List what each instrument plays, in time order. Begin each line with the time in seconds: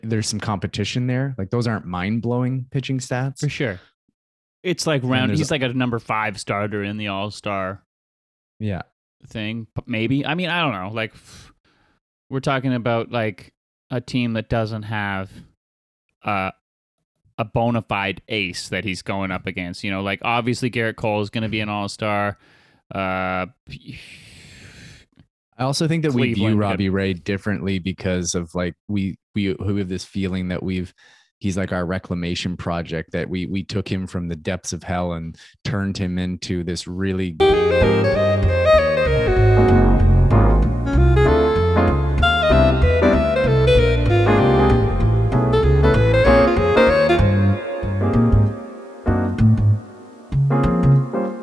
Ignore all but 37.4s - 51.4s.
37.40 alto saxophone G4
37.49 upright bass F2
37.54 alto saxophone G#4
37.71 alto saxophone C5
37.81 upright bass G#2, grand piano F3 G#3 C4 D#4 G4, alto saxophone A#4
38.04 alto saxophone C#5
38.12 upright bass G2, alto saxophone D#5
38.36 alto saxophone G4
38.43 upright bass F2
38.48 alto saxophone C5
38.65 alto saxophone D#5
38.73 upright bass D#2
38.78 alto saxophone C#5
38.97 alto saxophone C5
39.05 upright bass C#2, alto saxophone A#4
39.15 upright bass A#1
39.26 upright bass F#1, alto saxophone F#4
39.36 upright bass G#1
39.57 grand piano G#3 A#3 C4 D#4 F#4
39.68 upright bass F#1
40.00 upright bass F1
40.30 upright bass G#1, grand piano G#3 A#3 C#4 D#4 F4
40.62 upright bass A#1
40.85 alto saxophone C#4
40.93 upright bass C2
40.98 alto saxophone F4
41.16 alto saxophone G#4
41.24 upright bass D2, grand piano A3 C4 D4 E4 F4, alto saxophone A4
41.56 upright bass F2
41.76 grand piano G#3 B3 C#4 D#4 F4
41.87 upright bass C#2
42.18 upright bass D#2
42.22 alto saxophone F5
42.43 alto saxophone D#5
42.49 upright bass C2, grand piano G3 B3 C4 D4 E4, alto saxophone E5
42.72 alto saxophone G4
42.82 upright bass E2, alto saxophone B4
43.02 grand piano G3 B3 C4 D4 E4, alto saxophone D5
43.13 upright bass D2, alto saxophone E5
43.36 alto saxophone C5
43.44 upright bass C2, alto saxophone A4
43.67 alto saxophone B4
43.75 upright bass A#1
43.79 alto saxophone A#4
43.97 alto saxophone D4
44.06 upright bass G#1, alto saxophone F4
44.26 grand piano G#3 A#3 C4 D4 F4, alto saxophone G#4
44.38 upright bass C2, alto saxophone G4
44.58 grand piano G#3 A#3 C4 D4 G#4
44.70 upright bass A#1
44.79 upright bass G#1
44.90 upright bass F1
45.00 upright bass A1
45.32 upright bass B1, grand piano A3 B3 C#4 E4 G#4
45.52 alto saxophone A4
45.63 upright bass C#2, alto saxophone G#4
45.83 grand piano A3 B3 C#4 E4 B4, alto saxophone A4
45.94 upright bass A1, alto saxophone B4
46.13 alto saxophone C5
46.24 upright bass A#1, grand piano A#3 C4 C#4 F4 G#4, alto saxophone C#5
46.44 alto saxophone F4, muted upright bass stroke
46.56 upright bass F2, alto saxophone G#4
46.76 grand piano A#3 C#4 D#4 F4 A#4, alto saxophone C5, muted upright bass stroke
46.87 upright bass D#2, alto saxophone C#5
47.09 alto saxophone F4
47.18 upright bass G2
47.82 upright bass G2
48.01 grand piano A#3 C4 D#4 G4 G#4
48.13 upright bass A#2
48.32 upright bass G#2
49.06 upright bass F#2, grand piano A#3 C4 D4 D#4 F#4
49.38 upright bass A2
49.57 upright bass G#2
50.32 upright bass C#3
50.50 grand piano A#3 C4 C#4 F4 G#4
50.63 upright bass F3
50.83 upright bass C#3
51.13 grand piano G3 A#3 C#4 F4 C5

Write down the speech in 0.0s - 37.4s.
there's some competition there. Like those aren't mind blowing pitching stats. For sure. It's like round. He's like a number five starter in the All Star Yeah. thing, maybe. I mean, I don't know. Like, we're talking about like a team that doesn't have uh, a bona fide ace that he's going up against. You know, like obviously Gerrit Cole is going to be an All Star. Uh, I also think that we view Cleveland Robbie Ray differently because of like we we we have this feeling that we've he's like our reclamation project that we we took him from the depths of hell and turned him into this really